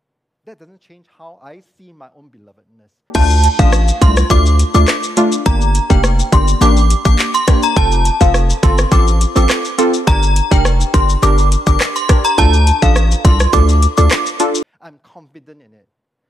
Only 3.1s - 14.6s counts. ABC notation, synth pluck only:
X:1
M:4/4
L:1/16
Q:1/4=104
K:Dm
V:1 name="Synth pluck"
[A,DF] z2 [A,DF] z2 [A,DF] z [A,DF] z2 [A,DF] z2 [A,DF] z | [B,DG] z2 [B,DG] z2 [B,DG] z [B,DG] z2 [B,DG] z2 [B,DG] z | [CFA] z2 [CFA] z2 [CFA] z [CFA] z2 [CFA] z2 [CFA] z | [DGB] z2 [DGB] z2 [DGB] z [DGB] z2 [DGB] z2 [DGB] z |
[DFA] z2 [DFA] z2 [DFA] z [DFA] z2 [DFA] z2 [DFA] z |]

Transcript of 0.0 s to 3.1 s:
That doesn't change how I see my own belovedness.